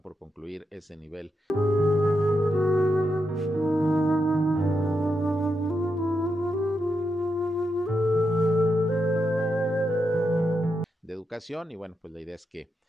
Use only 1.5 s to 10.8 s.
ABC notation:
X:1
M:3/4
L:1/16
Q:1/4=58
K:Gmix
V:1 name="Alto flute"
_A4 _G3 z _E4 | D4 F E F G F4 | A4 c4 B3 z |]
V:2 name="Harp" clef=bass
_A,, _E, _G, _B, C _E C B, G, E, G, E, | [G,,G,A,CF]12 | A,, E, G, A, C E G C A, E, G, E, |]